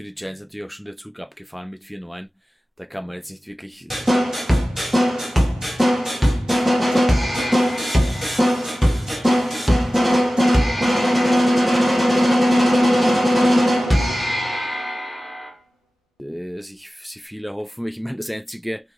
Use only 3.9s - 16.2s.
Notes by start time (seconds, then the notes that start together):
4.06 snare, closed hi-hat, cabasa
4.33 closed hi-hat, cabasa
4.49 kick, closed hi-hat, cabasa
4.76 closed hi-hat, cabasa
4.92 snare, closed hi-hat, cabasa
5.19 closed hi-hat, cabasa
5.36 kick, closed hi-hat, cabasa
5.61 closed hi-hat, cabasa
5.79 snare, closed hi-hat, cabasa
6.05 closed hi-hat, cabasa
6.22 kick, closed hi-hat, cabasa
6.48 snare, closed hi-hat, cabasa
6.65 snare, cabasa
6.80 snare
6.91 snare, cabasa
7.09 kick, crash, cabasa
7.34 hi-hat pedal, open hi-hat, cabasa
7.51 snare, hi-hat pedal, open hi-hat, cabasa
7.77 hi-hat pedal, open hi-hat, cabasa
7.95 kick, hi-hat pedal, open hi-hat, cabasa
8.21 hi-hat pedal, open hi-hat, cabasa
8.38 snare, hi-hat pedal, open hi-hat, cabasa
8.64 hi-hat pedal, open hi-hat, cabasa
8.81 kick, hi-hat pedal, open hi-hat, cabasa
9.07 hi-hat pedal, open hi-hat, cabasa
9.24 snare, hi-hat pedal, open hi-hat, cabasa
9.50 hi-hat pedal, open hi-hat, cabasa
9.67 kick, snare, cabasa
9.94 snare, cabasa
10.03 snare
10.11 snare, cabasa
10.37 snare, cabasa
10.46 snare
10.54 kick, crash, cabasa
10.80 snare
10.87 snare
10.94 snare
11.03 snare
11.13 snare
11.23 snare
11.30 snare
11.37 snare
11.45 snare
11.55 snare
11.65 snare
11.73 snare
11.80 snare
11.87 snare
11.97 snare
12.08 snare
12.15 snare
12.22 snare
12.29 snare
12.39 snare
12.49 snare
12.57 snare
12.64 snare
12.72 snare
12.82 snare
12.92 snare
13.00 snare
13.06 snare
13.13 snare
13.24 snare
13.34 snare
13.42 snare
13.49 snare
13.56 snare
13.66 snare
13.90 kick, crash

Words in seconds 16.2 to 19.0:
äh, sich, sich viel erhoffen. Ich meine, das einzige,